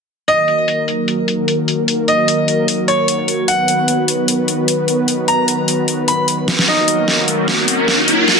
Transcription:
0.28 D#3 F#3 A#3 F#4 A#4 D#5, closed hi-hat
0.48 closed hi-hat
0.68 closed hi-hat
0.88 closed hi-hat
1.08 closed hi-hat
1.28 closed hi-hat
1.48 closed hi-hat
1.68 closed hi-hat
1.88 closed hi-hat
2.08 D#5, closed hi-hat
2.28 closed hi-hat
2.48 closed hi-hat
2.68 closed hi-hat
2.88 C#5, closed hi-hat
3.08 closed hi-hat
3.28 closed hi-hat
3.48 D#3 B3 B4 F#5, closed hi-hat
3.68 closed hi-hat
3.88 closed hi-hat
4.08 closed hi-hat
4.28 closed hi-hat
4.48 closed hi-hat
4.68 closed hi-hat
4.88 closed hi-hat
5.08 closed hi-hat
5.28 A#5, closed hi-hat
5.48 closed hi-hat
5.68 closed hi-hat
5.88 closed hi-hat
6.08 B5, closed hi-hat
6.28 closed hi-hat
6.48 snare, closed hi-hat
6.59 snare
6.68 D#3 F#3 A#3 D#4 F#4 A#4 D#5, snare, riser
6.88 closed hi-hat
7.08 snare
7.28 closed hi-hat
7.48 snare
7.68 closed hi-hat
7.88 snare
8.08 closed hi-hat
8.28 snare

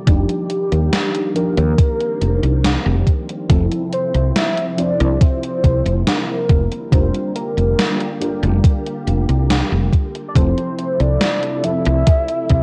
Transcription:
Already playing: D#3 G3 A#3 D5
0.06 F1 F3 D4 D#4 G4, kick, closed hi-hat
0.29 closed hi-hat
0.50 closed hi-hat
0.72 D#2, closed hi-hat
0.93 snare, closed hi-hat
1.15 closed hi-hat
1.34 F3 C4 D4 D#4 G4 A#4, closed hi-hat
1.57 D#2, closed hi-hat
1.78 kick, closed hi-hat
2.01 closed hi-hat
2.21 F1, closed hi-hat
2.43 C2, closed hi-hat
2.64 snare, closed hi-hat
2.86 F1
3.07 kick, closed hi-hat
3.29 closed hi-hat
3.49 F1 C3 F3 C4 E4 A4, kick, closed hi-hat
3.72 closed hi-hat
3.93 C5, closed hi-hat
4.14 C2, closed hi-hat
4.36 E5, snare, closed hi-hat
4.57 closed hi-hat
4.72 E5
4.77 F3 C4 E4 C5 D5, closed hi-hat
5.00 C2, closed hi-hat
5.21 C5, kick, closed hi-hat
5.43 closed hi-hat
5.64 C2, kick, closed hi-hat
5.86 F1, closed hi-hat
6.07 A#4, snare, closed hi-hat
6.49 F1 D3 G3 A#3 G4, kick, closed hi-hat
6.72 closed hi-hat
6.91 F1 G3 D4 F4 A#4 C5, kick, closed hi-hat
7.14 closed hi-hat
7.36 A#4, closed hi-hat
7.57 F1, closed hi-hat
7.79 snare, closed hi-hat
8.00 closed hi-hat
8.20 G3 D4 F4 A#4, closed hi-hat
8.43 F1, closed hi-hat
8.64 kick, closed hi-hat
8.86 closed hi-hat
9.07 F1, closed hi-hat
9.29 C2, closed hi-hat
9.50 snare, closed hi-hat
9.72 F1
9.93 kick, closed hi-hat
10.15 closed hi-hat
10.28 D5
10.34 F1 C3 F3 A3 C4 E4 A4 C5, kick, closed hi-hat
10.58 closed hi-hat
10.79 closed hi-hat
11.00 C2 D5, closed hi-hat
11.21 snare, closed hi-hat
11.43 closed hi-hat
11.63 F3 C4 E4 A4 E5, closed hi-hat
11.85 C2, closed hi-hat
12.07 kick, closed hi-hat
12.28 closed hi-hat
12.49 C2, kick, closed hi-hat

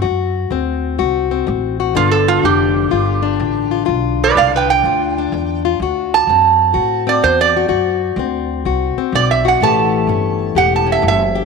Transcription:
0.02 D2 F#2 F#4
0.51 D2 C4
0.98 C2 D2 F#4
1.31 C4
1.47 A1 D2
1.80 F#4
1.95 G1 G2 D3 B3 D4 F4
2.11 A4
2.28 F4
2.43 F1 G2 D4 G4
2.91 G1 G2 F4
3.22 D4
3.40 A1 G2
3.71 F4
3.85 B1 G2 F4
4.24 B4 D5
4.35 C2 G2 D4 D5 F5
4.56 B4 G5
4.70 G5
4.83 D2 G2 F4
5.18 D4
5.32 E2 G2
5.65 F4
5.80 D2 F#4
6.14 A5
6.27 D2 F#2 C4
6.73 D2 A2 F#4
7.07 C4 D5
7.23 D2 E2 C5
7.41 D5
7.57 F#4
7.68 D2 F#2 F#4
8.16 D2 C4
8.65 C2 D2 F#4
8.96 C4, muted upright bass stroke
9.12 B1 D2 D5
9.31 E5
9.45 F#4 F#5
9.60 A1 A2 E3 A3 C#4 A5
9.65 G4
10.07 G1 A2 C#4
10.55 E1 A2 G4 F#5
10.76 A5
10.87 C#4
10.92 E5
11.02 F#1 A2
11.08 E5
11.35 G4

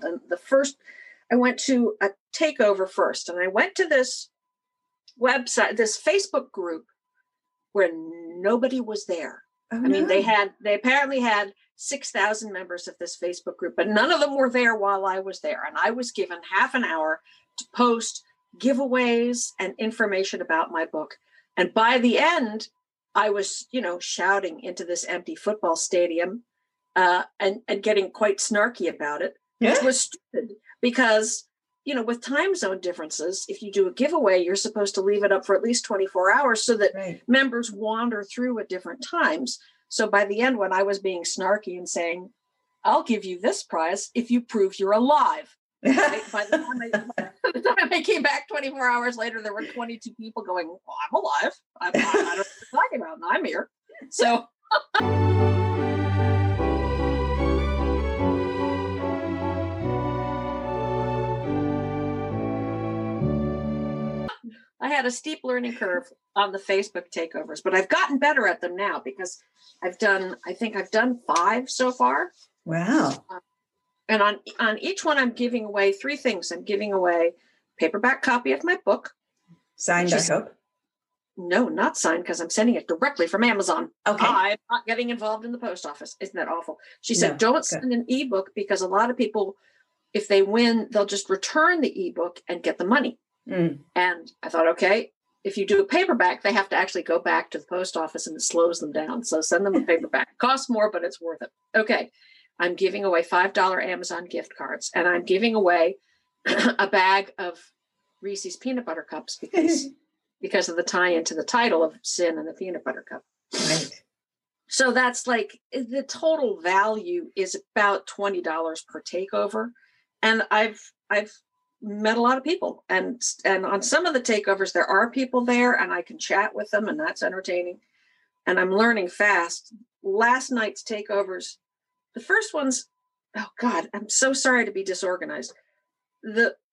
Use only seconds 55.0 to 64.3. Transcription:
Already playing: D4 F#4
55.00 G2 D3 G3 B3 A4 D5 A5
55.37 D3 B3 D5 G5
55.76 D3 B3 D4 G4 D5 G5
56.17 D3 B3 D5 G5
56.56 C#2 C#3 E3 G3 C#4 E4 G4 B4 C#5 G5 B5
56.98 E3 C#4 C#5 G5
57.37 E3 C#4 G4 C#5 G5 C#6
57.58 B4 D5 D6
57.75 C#4 G4 B4 C#5 G5 B5
57.80 E3
57.97 A4 C#5 C#6
58.16 F#2 C#3 F#3 A3 C#4 F#4 G4 B4 C#5 A5 B5
58.58 F#3 C#4 C#5 A5
58.99 F#3 C#4 E4 C#5 E5 A5
59.40 F#3 C#4 C#5 A5
59.82 B1 B2 F#3 B3 D4 F#4 D5 F#5 B5
60.63 F#4 A4 A5
61.43 G1 G2 D3 B3 D4 G4 D5 G5
62.29 A1 A2 E3 A3 C#4 E4 G4 C#5 E5 G5
62.39 F#4
62.48 E4
62.57 F#4
62.65 E4
62.75 F#4
62.83 E4
63.20 D2 A2 D3 F#3 A3 D4 F#4 D5 F#5
63.24 A3

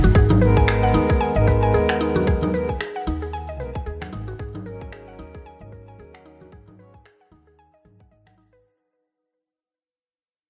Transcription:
0.04 G#1 F#4, closed hi-hat, high conga, low conga, shaker
0.15 G#1 G#4, kick, shaker
0.30 D#4, low conga, shaker
0.39 G#3 B3 D#4 A#4 B4, shaker
0.57 G#5, kick, shaker
0.68 G#4, finger snap, shaker
0.83 F#5, shaker
0.94 D#2 D#4, shaker
1.09 G#4, kick, shaker
1.21 G#5, shaker
1.35 G#1 G#3 B3 D#4 D#5, shaker
1.39 A#4
1.47 B4, kick, shaker
1.63 G#5, shaker
1.74 D#2 G#4, shaker
1.89 F#5, finger snap, shaker
2.01 D#4, shaker
2.16 F#4, low conga, shaker
2.27 G#4, kick, shaker
2.42 D#4, low conga, shaker
2.53 G#3 B3 D#4 A#4 B4, shaker
2.69 G#5, kick, shaker
2.80 G#4, finger snap, shaker
2.96 F#5, shaker
3.07 D#2 D#4, shaker
3.22 G#4, shaker
3.33 G#5, shaker
3.49 D#5, shaker
3.59 B1 G#3 B3 D#4 A#4 B4, shaker
3.75 G#5, kick, shaker
3.86 D#2 G#4, shaker
4.02 F#5, finger snap, low conga, shaker
4.13 G#1 D#4, shaker
4.28 F#4, shaker
4.39 G#1 G#4, kick, shaker
4.55 D#4, low conga, shaker
4.65 F#3 C#4 D#4 A#4, shaker
4.82 G#5, kick, shaker
4.93 G#4, finger snap, shaker
5.08 F#5, shaker
5.19 D#2 D#4, shaker
5.35 G#4, kick, shaker
5.46 G#5, shaker
5.59 G#1 F#3 C#4 D#4 A#4 D#5, shaker
5.72 A#4, kick, shaker
5.88 G#5, shaker
5.99 D#2 G#4, shaker
6.14 F#5, finger snap, shaker
6.26 D#4, shaker
6.41 F#4, low conga, shaker
6.52 G#1 G#4, kick, shaker
6.68 D#4, low conga, shaker
6.78 G#3 C#4 F#4 B4 C#5, shaker
6.94 G#5, kick, shaker
7.05 G#4, finger snap, shaker
7.21 F#5, shaker
7.31 D#2 D#4, shaker
7.47 G#4, shaker
7.59 G#5, shaker
7.74 D#5, shaker
7.85 G#1 G#4, low conga, shaker
8.00 F#5, kick, shaker
8.11 G#1 D#5, shaker
8.27 F#5, finger snap, low conga, shaker
8.38 D#4, shaker
8.53 B4, shaker

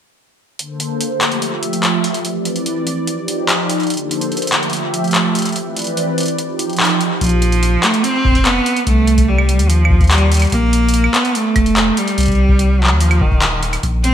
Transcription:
0.59 D3 A#3 A4 C5, closed hi-hat
0.80 closed hi-hat
1.01 closed hi-hat
1.21 F3 A3 G4 E5, clap, closed hi-hat
1.32 closed hi-hat
1.42 closed hi-hat
1.63 closed hi-hat
1.73 closed hi-hat
1.83 clap, closed hi-hat
2.04 closed hi-hat
2.14 closed hi-hat
2.25 E3 C4 B4 D5, closed hi-hat
2.45 closed hi-hat
2.56 closed hi-hat
2.66 closed hi-hat
2.87 closed hi-hat
3.07 F3 D#4 G4, closed hi-hat
3.28 closed hi-hat
3.49 clap, closed hi-hat
3.70 closed hi-hat
3.80 closed hi-hat
3.83 closed hi-hat
3.87 A#3 A4 C5, closed hi-hat
3.90 D3, closed hi-hat
3.94 closed hi-hat
3.97 closed hi-hat
4.11 closed hi-hat
4.21 closed hi-hat
4.32 closed hi-hat
4.37 closed hi-hat
4.42 closed hi-hat
4.47 closed hi-hat
4.52 F3 A3 G4 E5, clap, closed hi-hat
4.63 closed hi-hat
4.70 closed hi-hat
4.73 closed hi-hat
4.77 closed hi-hat
4.94 closed hi-hat
5.04 closed hi-hat
5.08 closed hi-hat
5.11 clap, closed hi-hat
5.14 closed hi-hat
5.35 closed hi-hat
5.39 closed hi-hat
5.42 closed hi-hat
5.45 closed hi-hat
5.49 closed hi-hat
5.52 E3 C4, closed hi-hat
5.56 B4 D5, closed hi-hat
5.77 closed hi-hat
5.79 closed hi-hat
5.82 closed hi-hat
5.84 closed hi-hat
5.87 closed hi-hat
5.97 closed hi-hat
6.18 closed hi-hat
6.20 closed hi-hat
6.23 closed hi-hat
6.26 closed hi-hat
6.28 closed hi-hat
6.38 F3 D#4 G4, closed hi-hat
6.59 closed hi-hat
6.70 closed hi-hat
6.73 closed hi-hat
6.76 clap, closed hi-hat
6.80 clap, closed hi-hat
6.83 clap, closed hi-hat
6.85 closed hi-hat
6.87 clap, closed hi-hat
7.01 closed hi-hat
7.21 A#1 F3, kick, closed hi-hat
7.24 closed hi-hat
7.26 closed hi-hat
7.29 closed hi-hat
7.42 closed hi-hat
7.52 closed hi-hat
7.63 closed hi-hat
7.83 A3, clap, closed hi-hat
7.94 closed hi-hat
8.04 C4, closed hi-hat
8.25 F1, kick
8.28 kick
8.32 kick, closed hi-hat
8.35 kick
8.39 kick
8.42 B3, kick, clap, closed hi-hat
8.66 closed hi-hat
8.76 closed hi-hat
8.87 C2 A3, kick, closed hi-hat
9.07 closed hi-hat
9.18 kick, closed hi-hat
9.28 G3
9.38 claves
9.49 closed hi-hat
9.59 D#2, closed hi-hat
9.70 F3, closed hi-hat
9.85 claves
9.90 kick
10.01 kick, closed hi-hat
10.04 closed hi-hat
10.07 clap, closed hi-hat
10.11 G3, closed hi-hat
10.14 closed hi-hat
10.18 closed hi-hat
10.32 closed hi-hat
10.34 closed hi-hat
10.37 closed hi-hat
10.39 closed hi-hat
10.42 closed hi-hat, claves
10.45 closed hi-hat
10.47 closed hi-hat
10.50 closed hi-hat
10.52 A#1 A#3, kick, closed hi-hat
10.73 closed hi-hat
10.89 closed hi-hat
10.94 closed hi-hat
11.04 claves
11.14 B3, clap, closed hi-hat
11.25 closed hi-hat
11.35 A3, closed hi-hat
11.56 F1, kick, closed hi-hat, claves
11.66 closed hi-hat
11.77 clap, closed hi-hat
11.97 G3, closed hi-hat
12.08 closed hi-hat
12.18 C2, closed hi-hat
12.20 closed hi-hat
12.23 closed hi-hat
12.26 kick, closed hi-hat
12.28 closed hi-hat
12.35 closed hi-hat
12.49 kick
12.59 closed hi-hat
12.80 F#3, clap
12.87 D#2, clap
13.01 F3, closed hi-hat
13.11 closed hi-hat, claves
13.21 D#1 D#3, kick
13.32 kick
13.42 clap, closed hi-hat
13.63 closed hi-hat
13.73 closed hi-hat, claves
13.83 A#1, kick, closed hi-hat
14.04 C4, closed hi-hat

